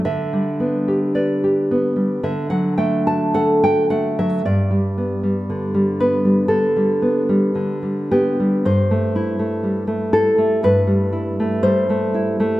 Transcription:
\new Staff \with { instrumentName = "Nylon-string guitar" } { \time 4/4 \key g \major \tempo 4 = 58 << { e''4 d''4 e''16 fis''16 g''16 a''16 fis''16 g''16 fis''16 e''16 | d''4. b'8 a'4. g'8 | c''4. a'8 b'4 c''4 | } \\ { d16 g16 b16 g'16 b'16 g'16 b16 g16 d16 fis16 a16 fis'16 a'16 fis'16 a16 fis16 | g,16 g16 b16 g16 d16 g16 b16 g16 d16 g16 b16 g16 d16 g16 b16 g16 | g,16 a16 e'16 a16 g16 a16 e'16 a16 g,16 g16 e'16 a16 g16 a16 e'16 a16 | } >> }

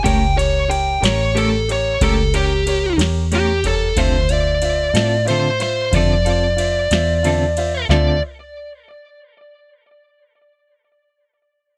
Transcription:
<<
  \new Staff \with { instrumentName = "Lead electric guitar" } { \time 12/8 \key d \minor \tempo 4. = 61 g''8 cis''8 g''8 cis''8 a'8 cis''8 a'8 g'4 r8 g'8 a'8 | c''8 d''4. c''8 c''8 d''2. | d''8 r1 r4. | }
  \new Staff \with { instrumentName = "Upright piano" } { \time 12/8 \key d \minor <g' bes' cis''>8 <g' bes' cis''>8 <g' bes' cis''>8 <g' bes' cis''>8 <g' bes' cis''>8 <g' bes' cis''>8 <g' bes' cis''>8 <g' bes' cis''>8 <g' bes' cis''>8 <g' bes' cis''>8 <g' bes' cis''>8 <g' bes' cis''>8 | <f' c'' e''>8 <f' c'' e''>8 <f' c'' e''>8 <f' c'' e''>8 <f' c'' e''>8 <f' c'' e''>8 <f' c'' e''>8 <f' c'' f''>8 <f' c'' e''>8 <f' c'' e''>8 <f' c'' e'' a''>8 <f' c'' e'' f''>8 | <f' c'' e''>8 r1 r4. | }
  \new Staff \with { instrumentName = "Clean electric guitar" } { \time 12/8 \key d \minor <a cis' g' bes'>8 r4 <cis' g' bes'>8 <a cis' g' bes'>8 r8 <a cis' g' bes'>8 <cis' g' bes'>8 r4 <a cis' g' bes'>8 r8 | <d c' f' a'>8 r4 <c' f' a'>8 <d c' f' a'>8 r8 <d c' f' a'>8 <c' f' a'>8 r4 <d c' f' a'>8 r8 | <d c' f' a'>8 r1 r4. | }
  \new Staff \with { instrumentName = "Fingered electric bass" } { \clef bass \time 12/8 \key d \minor cis,4. a,,4. cis,4. e,4. | d,4. a,4. f,4. e,4. | d,8 r1 r4. | }
  \new DrumStaff \with { instrumentName = "Drums" } \drummode { \time 12/8 <bd cymr>8 cymr8 cymr8 <cymr sn>8 cymr8 cymr8 <bd cymr>8 cymr8 cymr8 <cymr sn>8 cymr8 <bd cymr sn>8 | <bd cymr>8 cymr8 cymr8 <cymr sn>8 cymr8 <cymr sn>8 <bd cymr>8 cymr8 cymr8 <cymr sn>8 cymr8 cymr8 | <sn tomfh>4. r4. r4. r4. | }
>>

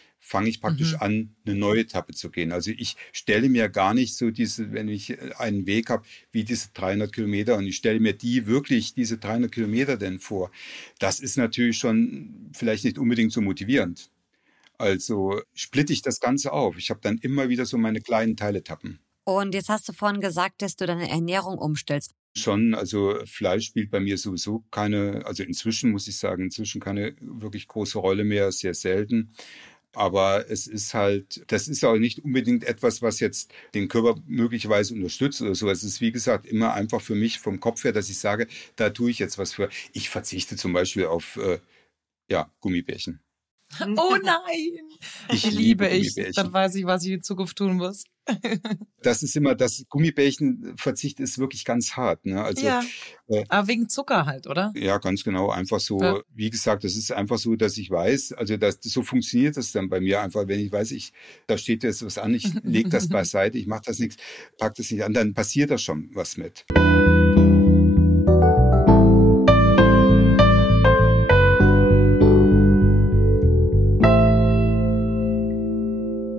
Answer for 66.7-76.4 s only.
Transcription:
<<
  \new Staff \with { instrumentName = "Grand piano" } { \time 4/4 \key a \dorian \tempo 4 = 99 b'4 r2. | r8 d''8 c''4 d''8. c''8. b'8~ | b'2. r4 | e''1 | }
  \new Staff \with { instrumentName = "FM electric piano" } { \time 4/4 \key a \dorian << { r2 r8 <fis' d''>16 <a' fis''>8 <g' e''>8 r16 | r1 | r1 | r1 | } \\ { <g d' e' b'>4 <g d' e' b'>4. r4 <g c' e' a'>8~ | <g c' e' a'>8. r16 <g c' e' a'>4. r4. | <g d' fis' b'>4 <g d' fis' a'>4. r4. | <a e' g' c''>1 | } >> }
  \new Staff \with { instrumentName = "Fingered electric bass" } { \clef bass \time 4/4 \key a \dorian e,8 e,8 e,8 e,8 e,8 e,8 b,,8 a,,8~ | a,,8 a,,8 a,,8 a,,8 a,,8 a,,8 a,,8 fis,,8 | g,,8 g,,8 g,,8 g,,8 g,,8 g,,8 e,,8 g,,8 | a,,1 | }
>>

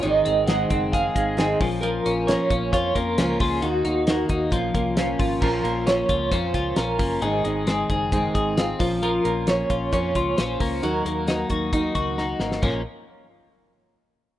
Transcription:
<<
  \new Staff \with { instrumentName = "Clean electric guitar" } { \time 4/4 \key bes \minor \tempo 4 = 133 ees''4 ges''4 f''4 aes'4 | bes'4 des''4 des''8 bes'8 bes'8 aes'8 | ges'2 f'4 f'4 | bes'4 des''4 c''4 bes'4 |
aes'4 aes'8 aes'4. f'4 | bes'4 des''4 des''4 c''4 | bes'2. r4 | r1 | }
  \new Staff \with { instrumentName = "Clean electric guitar" } { \time 4/4 \key bes \minor ees8 c'8 aes8 c'8 aes'8 aes8 c'8 f8 | f8 des'8 bes8 des'8 f'8 bes8 des'8 f'8 | ees8 ees'8 bes8 ees'8 f8 bes8 des'8 f'8 | <f f'>8 bes8 des'8 f'8 des'8 f'8 des'8 bes8 |
<ees aes'>8 aes8 c'8 aes'8 c'8 aes'8 c'8 f8 | <f f'>8 bes8 des'8 f'8 des'8 f'8 des'8 bes8 | <ges ges'>8 bes8 ees'8 ges'8 ees'8 ges'8 ees'8 bes8 | <f bes des'>8 r2. r8 | }
  \new Staff \with { instrumentName = "Steel-string acoustic guitar" } { \time 4/4 \key bes \minor <aes, ees aes c' ees' aes'>8 <aes c' ees' aes'>8 <aes, ees aes c' ees' aes'>8 <aes c' ees' aes'>8 <aes c' ees' aes'>8 <aes c' ees' aes'>8 <aes, ees aes c' ees' aes'>8 <bes, f bes des' f'>8~ | <bes, f bes des' f'>8 <bes des' f'>8 <bes, f bes des' f'>8 <bes des' f'>8 <f bes des' f'>8 <bes des' f'>8 <bes, f bes des' f'>4 | <ees bes ees' ges'>8 <bes ees' ges'>8 <ees bes ees' ges'>8 <bes ees' ges'>8 <f bes des' f'>8 <bes des' f'>8 <bes, f bes des' f'>4 | <bes, f bes des' f'>8 <bes des' f'>8 <f bes des' f'>4 <bes, f bes des' f'>4 <f bes des' f'>8 <bes des' f'>8 |
<aes, ees aes c' ees' aes'>8 <aes c' ees' aes'>8 <aes c' ees' aes'>8 <aes c' ees' aes'>8 <aes, ees aes c' ees' aes'>4 <aes c' ees' aes'>8 <bes, f des' f' bes'>8~ | <bes, f des' f' bes'>8 <des' f' bes'>8 <f des' f' bes'>4 <bes, f des' f' bes'>4 <f des' f' bes'>8 <des' f' bes'>8 | <ees ees' ges' bes'>8 <ees' ges' bes'>8 <ees ees' ges' bes'>8 <ees' ges' bes'>8 <ees ees' ges' bes'>4 <ees ees' ges' bes'>8 <ees' ges' bes'>8 | <bes, bes des' f' bes'>8 r2. r8 | }
  \new Staff \with { instrumentName = "Fingered electric bass" } { \clef bass \time 4/4 \key bes \minor aes,,8 aes,,4 ges,,4 aes,,4 bes,,8~ | bes,,8 bes,,8. r16 bes,,8 f,8 f,8 des,8 des,8 | ees,8 ees,4 ees,8 bes,,8 c,4 aes,,8 | bes,,8 bes,,4 des,8 f,8 des,8 bes,,8 ges,,8 |
aes,,8 aes,,4 ges,,4 aes,,4 bes,,8~ | bes,,8 bes,,4 bes,,8 f,8 des,8 bes,,8 des,8 | ees,8 ees,4 ees,4 des,4 aes,,8 | bes,,8 r2. r8 | }
  \new DrumStaff \with { instrumentName = "Drums" } \drummode { \time 4/4 hh8 hh8 <hh sn>8 <hh bd>8 <hh bd>8 <hh bd>8 <hh sn>8 <hho bd>8 | hh8 hh8 <hh sn>8 <hh bd>8 <hh bd sn>8 <hh bd>8 <hh sn>8 <hho bd>8 | hh8 hh8 <hh sn>8 <hh bd>8 <hh bd>8 <hh bd>8 <hh sn>8 <hho bd>8 | <cymc bd>8 hh8 <hh sn>8 <hh bd>8 <hh bd sn>8 <hh bd>8 <hh sn>8 <hho bd>8 |
hh8 hh8 <hh sn>8 <hh bd>8 <hh bd>8 <hh bd>8 <hh sn>8 <hho bd>8 | hh8 hh8 <hh sn>8 <hh bd>8 <hh bd>8 <hh bd>8 <hh sn>8 <hho bd>8 | hh8 hh8 <hh sn>8 <hh bd>8 <hh bd>8 <hh bd>8 sn8 sn16 sn16 | <cymc bd tomfh>4 r4 r4 r4 | }
>>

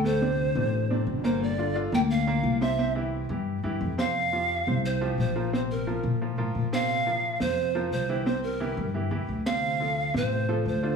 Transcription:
<<
  \new Staff \with { instrumentName = "Pan flute" } { \time 4/4 \key f \major \tempo 4 = 175 c''2. r8 c''8 | d''4 r8 g''8 f''4. e''8~ | e''8 r2. f''8~ | f''2 c''4 c''4 |
c''8 bes'4. r4. f''8~ | f''4. c''4. c''4 | c''8 bes'4. r4. f''8~ | f''4. c''4. c''4 | }
  \new Staff \with { instrumentName = "Grand piano" } { \time 4/4 \key f \major <a, a a'>8 <c c' d'>4 <c c' d'>4 <c c' d'>4 <bes, bes bes'>8~ | <bes, bes bes'>8 <d d' f'>8 <d d' f'>8 <bes, bes bes'>4 <bes, bes bes'>4 <c c' c''>8 | <c c' c''>8 <e e' g'>4 <e e' g'>4 <e e' g'>4 <c c' c''>8 | r8 <f f' g'>4 <c c' c''>4 <f f' g'>4 <f f' bes'>8 |
<c c' c''>4 <f f' bes'>4 <f f' bes'>8 <f f' bes'>4 <c c' c''>8~ | <c c' c''>8 <f f' bes'>4 <c c' c''>4 <f f' bes'>4 <e e' g'>8 | <c c' c''>4 <e e' g'>4 <e e' g'>8 <e e' g'>4 <c c' c''>8~ | <c c' c''>8 <f f' a'>4 <c c' c''>4 <f f' a'>4 <d d' f'>8 | }
  \new Staff \with { instrumentName = "Upright bass" } { \clef bass \time 4/4 \key f \major d,4. a,,4. g,,4~ | g,,4. d,4. c,4~ | c,4. g,4 g,8 f,4~ | f,4. c,4. bes,,4~ |
bes,,4. bes,4 a,8 bes,4~ | bes,4. f,4. c,4~ | c,4. g,4 e,8 d,4~ | d,4. a,,4. d,4 | }
>>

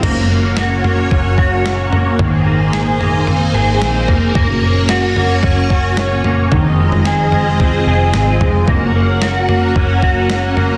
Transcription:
<<
  \new Staff \with { instrumentName = "String machine" } { \time 4/4 \key ges \lydian \tempo 4 = 111 << { <des' ges' des''>1 | <ees' aes' c''>1 | <des' ges' des''>1 | <f' aes' ees''>1 |
<ges' bes' ges''>1 | } \\ { bes1~ | bes1~ | bes1 | c'1 |
des'1 | } >> }
  \new Staff \with { instrumentName = "Clean electric guitar" } { \time 4/4 \key ges \lydian bes8 bes8 ges'8 bes8 des'8 ges'8 des'8 bes8 | ees8 bes8 aes'8 bes8 c'8 aes'8 c'8 bes8 | bes8 bes8 ges'8 bes8 des'8 ges'8 des'8 bes8 | ees8 aes8 aes'8 aes8 c'8 aes'8 c'8 aes8 |
bes8 bes8 ges'8 bes8 des'8 ges'8 des'8 bes8 | }
  \new Staff \with { instrumentName = "Picked electric bass" } { \clef bass \time 4/4 \key ges \lydian ges,,2 ges,,2 | aes,,2~ aes,,8 aes,,8 bes,,8 f,,8 | ges,,2 ges,,2 | f,,2~ f,,8 f,,8 aes,,8 f,,8 |
ges,,2 ges,,2 | }
  \new DrumStaff \with { instrumentName = "Drums" } \drummode { \time 4/4 <cymc bd tomfh>4 sn8 tomfh8 <bd tomfh>8 bd8 sn8 tomfh8 | <bd tomfh>4 sn8 tomfh8 tomfh4 sn8 <bd tomfh>8 | <bd tomfh>4 sn8 tomfh8 <bd tomfh>8 bd8 sn8 tomfh8 | <bd tomfh>8. tomfh16 sn8 tomfh8 <bd tomfh>4 sn8 <bd tomfh>8 |
<bd tomfh>4 sn8 tomfh8 <bd tomfh>8 bd8 sn8 tomfh8 | }
>>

